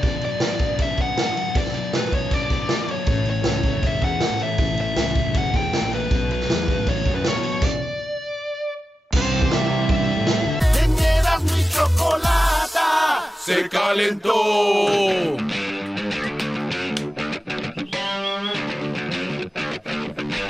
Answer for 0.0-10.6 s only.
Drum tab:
CC |----------------|----------------|----------------|----------------|
HH |o-o-o-o-o-o-o-o-|o-o-o-o-o-o-o-o-|o-o-o-o-o-o-o-o-|o-o-o-o-o-o-o-o-|
SD |----o-------o---|-o--o-------o---|----o-------o---|----o-------o---|
BD |o-----o-o-o-----|o-----o-o-o-----|o-----o-o-o-----|o-----o-o-o-----|

CC |----------------|x---------------|x---------------|
HH |o-o-o-o-o-o-o-o-|----------------|----o---o---o---|
SD |---oo-------o---|----------------|----o-------o---|
BD |o-----o-o-o-----|o---------------|o--o----o-------|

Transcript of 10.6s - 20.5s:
En Erasmo y Chocolata. Se calentó.